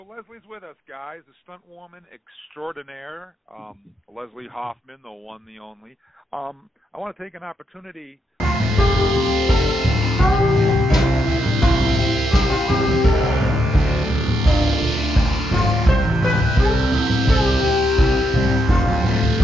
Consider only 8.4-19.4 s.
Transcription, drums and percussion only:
8.43 floor tom medium
8.60 mid tom medium
8.78 kick loud
8.78 floor tom medium
9.13 floor tom medium
9.49 kick loud
9.84 floor tom medium
9.84 mid tom medium
10.20 kick loud
10.20 floor tom medium
10.56 mid tom medium
10.74 floor tom medium
10.92 kick medium
10.92 snare medium
11.28 floor tom medium
11.46 mid tom medium
11.63 kick loud
11.63 floor tom medium
11.81 mid tom medium
11.98 floor tom medium
12.33 kick loud
12.33 snare medium
12.69 mid tom medium
12.87 floor tom medium
13.04 kick loud
13.04 floor tom medium
13.04 crash medium
13.41 mid tom medium
13.57 floor tom medium
13.75 kick loud
14.10 floor tom medium
14.28 mid tom medium
14.46 kick loud
14.46 floor tom medium
14.82 floor tom medium
15.16 kick loud
15.51 floor tom medium
15.51 mid tom medium
15.87 kick loud
15.87 floor tom medium
16.22 mid tom medium
16.40 floor tom medium
16.57 kick medium
16.92 floor tom medium
17.10 mid tom medium
17.27 kick loud
17.27 floor tom medium
17.63 floor tom medium
17.99 kick loud
18.34 floor tom medium
18.34 mid tom medium
18.69 kick loud
18.69 floor tom medium
19.04 mid tom medium
19.22 floor tom medium
19.40 kick medium

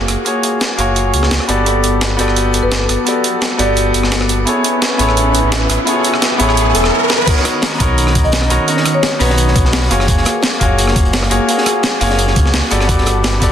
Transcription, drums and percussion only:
0.08 cross-stick soft
0.08 closed hi-hat medium
0.26 closed hi-hat medium
0.43 closed hi-hat medium
0.61 snare loud
0.61 closed hi-hat medium
0.79 closed hi-hat medium
0.96 closed hi-hat medium
1.14 closed hi-hat medium
1.23 cross-stick soft
1.23 snare soft
1.31 snare loud
1.31 closed hi-hat medium
1.40 cross-stick soft
1.49 closed hi-hat medium
1.66 closed hi-hat medium
1.84 closed hi-hat medium
2.01 snare loud
2.01 closed hi-hat medium
2.19 closed hi-hat medium
2.28 cross-stick soft
2.36 closed hi-hat medium
2.54 closed hi-hat medium
2.72 snare loud
2.72 closed hi-hat medium
2.89 cross-stick soft
2.89 closed hi-hat medium
3.07 closed hi-hat medium
3.24 closed hi-hat medium
3.42 snare loud
3.42 closed hi-hat medium
3.59 closed hi-hat medium
3.77 closed hi-hat medium
3.94 closed hi-hat medium
4.03 cross-stick soft
4.03 snare soft
4.12 snare loud
4.12 closed hi-hat medium
4.21 cross-stick soft
4.29 closed hi-hat medium
4.47 closed hi-hat medium
4.64 closed hi-hat loud
4.82 snare loud
4.82 closed hi-hat medium
4.99 closed hi-hat medium
5.09 cross-stick soft
5.17 closed hi-hat medium
5.35 closed hi-hat medium
5.52 snare loud
5.52 closed hi-hat medium
5.70 cross-stick soft
5.70 closed hi-hat loud
5.87 closed hi-hat medium
6.04 closed hi-hat loud
6.14 cross-stick medium
6.22 snare loud
6.22 closed hi-hat medium
6.40 closed hi-hat medium
6.49 cross-stick soft
6.57 closed hi-hat medium
6.75 closed hi-hat loud
6.84 cross-stick soft
6.84 snare soft
7.10 snare medium
7.27 kick loud
7.27 closed hi-hat medium
7.27 crash loud
7.37 snare soft
7.45 cross-stick medium
7.45 closed hi-hat medium
7.45 closed hi-hat loud
7.62 snare loud
7.62 closed hi-hat medium
7.73 snare soft
7.80 kick medium
7.80 closed hi-hat loud
7.80 closed hi-hat medium
7.98 closed hi-hat medium
7.98 closed hi-hat loud
8.07 cross-stick soft
8.07 snare soft
8.15 kick loud
8.15 closed hi-hat medium
8.25 closed hi-hat soft
8.32 snare loud
8.32 closed hi-hat medium
8.42 cross-stick soft
8.42 snare medium
8.50 closed hi-hat medium
8.68 closed hi-hat medium
8.77 snare soft
8.85 cross-stick medium
8.85 closed hi-hat medium
9.03 snare loud
9.03 closed hi-hat loud
9.03 closed hi-hat medium
9.20 snare soft
9.20 closed hi-hat medium
9.20 open hi-hat medium
9.30 snare medium
9.37 closed hi-hat medium
9.48 snare soft
9.56 kick loud
9.56 closed hi-hat medium
9.65 snare soft
9.73 snare loud
9.73 closed hi-hat medium
9.73 open hi-hat medium
9.82 snare soft
9.91 cross-stick soft
9.91 closed hi-hat medium
10.00 cross-stick soft
10.00 snare soft
10.08 kick loud
10.08 closed hi-hat loud
10.08 closed hi-hat medium
10.17 snare soft
10.25 cross-stick medium
10.25 closed hi-hat medium
10.43 snare loud
10.43 closed hi-hat medium
10.52 snare soft
10.61 kick medium
10.61 closed hi-hat medium
10.79 closed hi-hat medium
10.87 cross-stick soft
10.87 snare soft
10.96 kick loud
10.96 closed hi-hat medium
11.05 closed hi-hat soft
11.13 snare loud
11.13 closed hi-hat medium
11.22 cross-stick soft
11.22 snare medium
11.31 closed hi-hat medium
11.49 closed hi-hat medium
11.58 snare medium
11.66 cross-stick medium
11.66 closed hi-hat medium
11.83 snare loud
11.83 closed hi-hat loud
11.83 closed hi-hat medium
12.01 snare soft
12.01 closed hi-hat medium
12.01 open hi-hat medium
12.10 snare medium
12.19 closed hi-hat loud
12.19 closed hi-hat medium
12.27 snare soft
12.36 kick loud
12.36 closed hi-hat medium
12.45 snare soft
12.54 snare loud
12.54 closed hi-hat medium
12.54 open hi-hat medium
12.62 snare soft
12.71 cross-stick soft
12.71 closed hi-hat medium
12.80 cross-stick soft
12.80 snare soft
12.89 kick loud
12.89 closed hi-hat medium
12.98 snare soft
13.06 cross-stick medium
13.06 closed hi-hat medium
13.24 snare loud
13.24 closed hi-hat medium
13.33 snare soft
13.42 kick medium
13.42 closed hi-hat medium

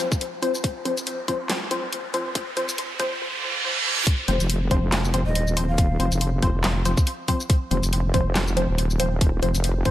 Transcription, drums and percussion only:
0.12 kick loud
0.12 shaker medium
0.21 closed hi-hat medium
0.43 closed hi-hat medium
0.55 shaker medium
0.64 kick loud
0.64 closed hi-hat medium
0.85 closed hi-hat medium
0.97 closed hi-hat soft
0.97 shaker medium
1.07 closed hi-hat medium
1.28 kick medium
1.28 closed hi-hat medium
1.50 snare loud
1.50 clap medium
1.50 closed hi-hat medium
1.71 closed hi-hat medium
1.93 closed hi-hat medium
2.14 closed hi-hat medium
2.35 kick loud
2.35 closed hi-hat medium
2.57 closed hi-hat medium
2.69 closed hi-hat soft
2.69 shaker medium
2.78 closed hi-hat medium
3.00 kick medium
3.00 closed hi-hat medium
4.07 kick loud
4.07 closed hi-hat medium
4.28 closed hi-hat medium
4.40 closed hi-hat soft
4.40 shaker medium
4.50 closed hi-hat medium
4.71 kick medium
4.71 closed hi-hat medium
4.92 snare loud
4.92 clap loud
4.92 closed hi-hat medium
5.05 shaker medium
5.14 closed hi-hat medium
5.35 closed hi-hat medium
5.47 shaker medium
5.57 open hi-hat medium
5.78 kick loud
5.78 closed hi-hat medium
6.00 closed hi-hat medium
6.12 closed hi-hat soft
6.12 shaker medium
6.21 closed hi-hat medium
6.42 kick medium
6.42 closed hi-hat medium
6.64 snare loud
6.64 clap loud
6.64 closed hi-hat medium
6.85 closed hi-hat medium
6.85 shaker medium
6.97 kick loud
6.97 shaker medium
7.07 closed hi-hat medium
7.28 kick medium
7.28 open hi-hat medium
7.40 shaker medium
7.50 kick loud
7.50 closed hi-hat medium
7.71 closed hi-hat medium
7.83 closed hi-hat soft
7.83 shaker medium
7.93 closed hi-hat medium
8.14 kick medium
8.14 closed hi-hat medium
8.35 snare loud
8.35 clap medium
8.35 closed hi-hat medium
8.48 shaker medium
8.57 closed hi-hat medium
8.78 closed hi-hat medium
8.90 shaker medium
9.00 open hi-hat medium
9.21 kick loud
9.21 closed hi-hat medium
9.43 closed hi-hat medium
9.55 closed hi-hat soft
9.55 shaker medium
9.64 closed hi-hat medium
9.85 kick medium
9.85 closed hi-hat soft

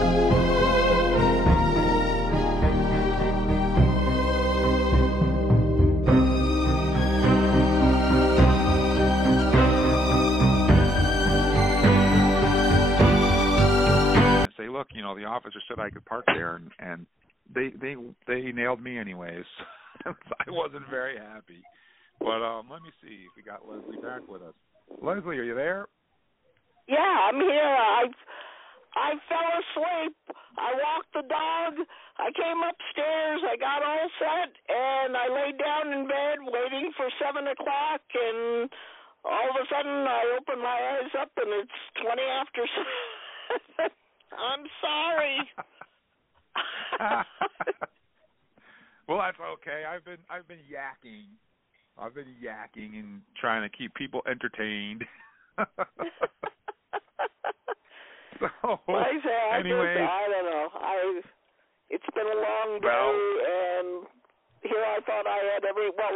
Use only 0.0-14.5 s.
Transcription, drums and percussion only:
0.31 taiko medium
1.46 taiko medium
2.62 taiko medium
3.77 taiko medium
4.93 taiko medium
5.22 taiko mid medium
5.50 taiko low-mid medium
5.79 taiko low medium
6.08 taiko loud
6.37 taiko low soft
8.10 taiko low medium
8.38 taiko loud
8.67 taiko low medium
10.40 taiko low soft
10.69 taiko loud
10.98 taiko low medium
12.71 taiko low medium
13.00 taiko loud
13.29 taiko low medium

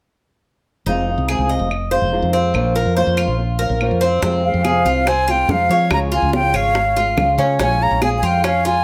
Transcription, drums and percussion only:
1.29 claves medium
1.71 claves soft
2.55 claves medium
3.18 claves medium
3.81 claves medium
4.23 high bongo medium
4.65 high bongo medium
4.65 claves medium
4.86 high bongo soft
5.07 high bongo medium
5.07 claves medium
5.28 high bongo soft
5.49 high bongo soft
5.49 low bongo medium
5.91 high bongo medium
5.91 claves medium
6.33 high bongo medium
6.54 high bongo soft
6.54 claves medium
6.75 high bongo medium
6.96 high bongo soft
7.17 high bongo soft
7.17 low bongo medium
7.17 claves medium
7.59 high bongo medium
8.02 high bongo medium
8.02 claves medium
8.23 high bongo soft
8.44 high bongo medium
8.44 claves medium
8.66 high bongo soft

